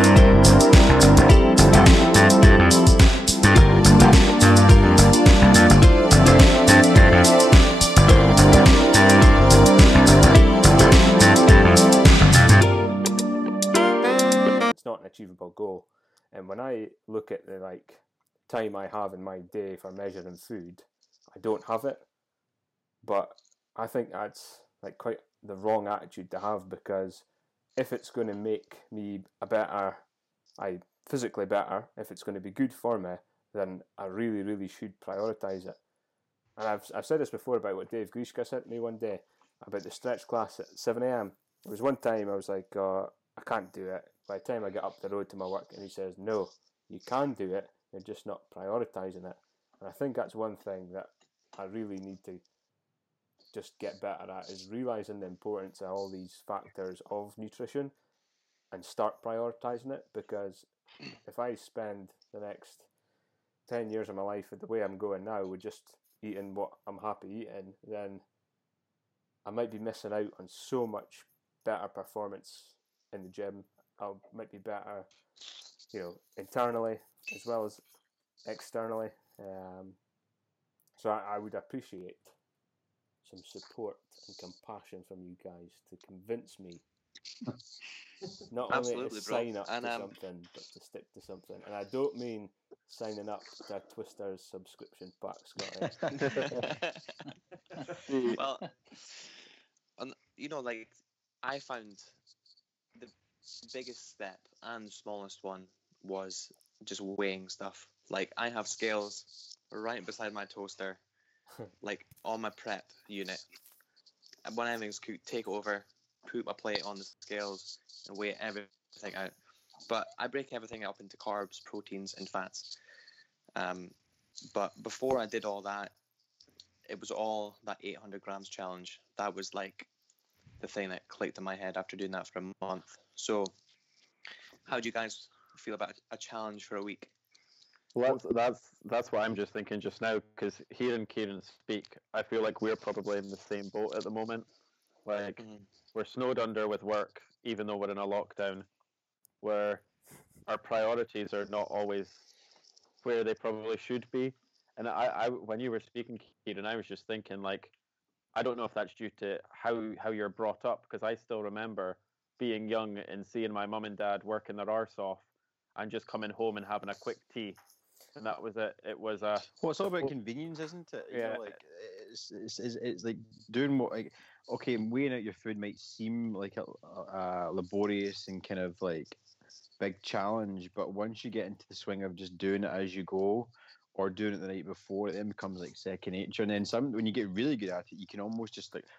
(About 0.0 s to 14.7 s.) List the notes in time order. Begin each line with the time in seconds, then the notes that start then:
Already playing: G2 G3 C4 D4 E4 A#4
0.04 closed hi-hat, shaker
0.16 E4 A#4 C5, kick, closed hi-hat, shaker
0.32 G1
0.44 G1, open hi-hat, shaker
0.60 closed hi-hat, shaker
0.73 kick, snare, closed hi-hat, shaker
0.89 C2
1.01 G1, open hi-hat, shaker
1.17 G1 G3 C4 D4 E4 A#4, closed hi-hat, shaker
1.29 F3 G3 C4 E4 G4 A4, kick, closed hi-hat, shaker
1.58 G1, open hi-hat, shaker
1.73 F1 E4 G4 A4, closed hi-hat, shaker
1.86 kick, snare, closed hi-hat, shaker
2.01 muted clean electric guitar stroke
2.14 G2, muted clean electric guitar stroke, open hi-hat, shaker
2.30 closed hi-hat, shaker
2.43 G2 E4 G4 A4, kick, closed hi-hat, shaker
2.59 F2
2.71 open hi-hat, shaker
2.87 kick, closed hi-hat, shaker
2.99 kick, snare, closed hi-hat, shaker
3.28 G3 C4 E4 F4 A4, muted slap bass stroke, open hi-hat, shaker
3.43 G2, closed hi-hat, shaker
3.55 G1 G3 A#3 D4 F4 G4 A#4 D5 A5, kick, closed hi-hat, shaker
3.85 G1, open hi-hat, shaker
4.00 F1 F4 G4 A#4, closed hi-hat, shaker
4.13 kick, snare, closed hi-hat, shaker
4.28 muted clean electric guitar stroke
4.41 G2, muted clean electric guitar stroke, open hi-hat, shaker
4.56 closed hi-hat, shaker
4.69 F4 G4 A#4, kick, closed hi-hat, shaker
4.85 F2
4.98 G1, open hi-hat, shaker
5.13 closed hi-hat, shaker
5.26 kick, snare, closed hi-hat, shaker
5.42 C2
5.54 F2, open hi-hat, shaker
5.70 G1 G3 A#3 D4 F4 A4, closed hi-hat, shaker
5.82 F3 C4 D4 E4 F4 A4 C5 E5, kick, closed hi-hat, shaker
6.11 G1, open hi-hat, shaker
6.26 F1 E4 F4 C5, closed hi-hat, shaker
6.39 kick, snare, closed hi-hat, shaker
6.54 muted clean electric guitar stroke
6.67 G2, muted clean electric guitar stroke, open hi-hat, shaker
6.83 closed hi-hat, shaker
6.95 G2 E4 F4 C5, kick, closed hi-hat, shaker
7.12 F2
7.25 open hi-hat, shaker
7.39 F3 C4 D4 E4 A4, closed hi-hat, shaker
7.52 kick, snare, closed hi-hat, shaker
7.81 muted slap bass stroke, open hi-hat, shaker
7.96 G1, closed hi-hat, shaker
8.08 G1 G3 C4 D4 E4 A#4 C5, kick, closed hi-hat, shaker
8.37 G1, open hi-hat, shaker
8.52 G1 E4 A#4 D5, closed hi-hat, shaker
8.66 kick, snare, closed hi-hat, shaker
8.80 muted clean electric guitar stroke
8.93 G2, muted clean electric guitar stroke, open hi-hat, shaker
9.09 closed hi-hat, shaker
9.21 E4 A#4 C5, kick, closed hi-hat, shaker
9.38 G1
9.51 G1, open hi-hat, shaker
9.66 closed hi-hat, shaker
9.79 kick, snare, closed hi-hat, shaker
9.95 C2
10.07 G1, open hi-hat, shaker
10.22 G1 G3 C4 D4 E4 A#4, closed hi-hat, shaker
10.35 F3 G3 C4 E4 G4 A4, kick, closed hi-hat, shaker
10.64 G1, open hi-hat, shaker
10.79 F1 E4 G4 A4, closed hi-hat, shaker
10.92 kick, snare, closed hi-hat, shaker
11.07 muted clean electric guitar stroke
11.20 G2, muted clean electric guitar stroke, open hi-hat, shaker
11.36 closed hi-hat, shaker
11.48 G2 E4 G4 A4, kick, closed hi-hat, shaker
11.64 F2
11.77 open hi-hat, shaker
11.92 closed hi-hat, shaker
12.05 kick, snare, closed hi-hat, high tom, shaker
12.21 G1, high tom
12.33 F2 G3 C4 E4 F4 A4, open hi-hat, mid tom, shaker
12.49 G2, closed hi-hat, mid tom, shaker
12.61 G3 A#3 D4 F4 G4 A#4 D5 A5, closed hi-hat
13.05 muted clean electric guitar stroke, closed hi-hat
13.18 muted clean electric guitar stroke, closed hi-hat
13.46 muted clean electric guitar stroke
13.62 closed hi-hat
13.74 F4 G4 A#4, closed hi-hat
14.04 C4
14.19 closed hi-hat
14.32 closed hi-hat
14.46 muted clean electric guitar stroke
14.59 A#3, muted clean electric guitar stroke